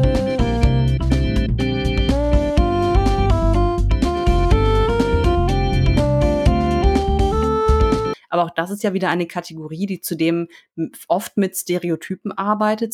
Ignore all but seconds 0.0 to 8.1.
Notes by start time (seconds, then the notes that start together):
Already playing: C4
0.03 D3 G3 C4 D4 E4, kick
0.14 G2, snare, closed hi-hat
0.26 D3 G3 C4 E4, snare
0.38 A#1 D3 G3 A#3 C4 E4 G4, kick, open hi-hat
0.61 C2 D3 G3 C4 D4 E4, kick, closed hi-hat
0.88 closed hi-hat
1.00 C2 E4, snare
1.10 D3 G3 C4 E4, snare, closed hi-hat
1.24 A2
1.36 E4, kick, closed hi-hat
1.48 A#1
1.59 D3 G3 C4 G4, closed hi-hat
1.84 A#1, closed hi-hat
1.97 D4, kick
2.08 A#1 D4, snare, closed hi-hat
2.23 snare
2.31 E2 D3 G3 C4 E4, kick, open hi-hat
2.46 muted upright bass stroke
2.57 G1 D3 G3 C4 D4 F4, kick, closed hi-hat
2.82 snare, closed hi-hat
2.95 G1 E4 G4, kick
3.06 snare, closed hi-hat
3.18 G1
3.30 E4, kick, open hi-hat
3.42 G1
3.53 D4 F4, closed hi-hat
3.78 G1, closed hi-hat
3.90 D3 G3 C4 E4, kick
4.02 D2 F4, snare, closed hi-hat
4.15 D3 G3 C4 G4, snare
4.26 F1 D3 G3 C4 E4 F4, kick, open hi-hat
4.50 G1 D3 G3 C4 D4 G4 A4, kick, closed hi-hat
4.64 snare
4.75 closed hi-hat
4.88 G1 F4 A#4, snare
4.99 D3 G3 C4 E4, snare, closed hi-hat
5.12 E2
5.24 F4, kick, closed hi-hat
5.37 F1
5.48 D3 G3 C4 D4 F4 G4, closed hi-hat
5.72 F1, closed hi-hat
5.86 E4, kick
5.96 C2 D4, snare, closed hi-hat
6.21 D2 D3 G3 C4 F4, kick, open hi-hat
6.34 muted upright bass stroke
6.46 D2 C4 F4, kick, closed hi-hat
6.60 snare
6.71 closed hi-hat
6.83 D2 D4 G4, kick
6.95 snare, closed hi-hat
7.08 D2
7.19 D4 G4, kick, open hi-hat
7.32 D2 A4
7.43 C4, closed hi-hat
7.68 D2, snare, closed hi-hat
7.79 D3 G3 C4 D4 E4, kick
7.92 A1, snare, closed hi-hat
8.05 D3 G3 C4 F4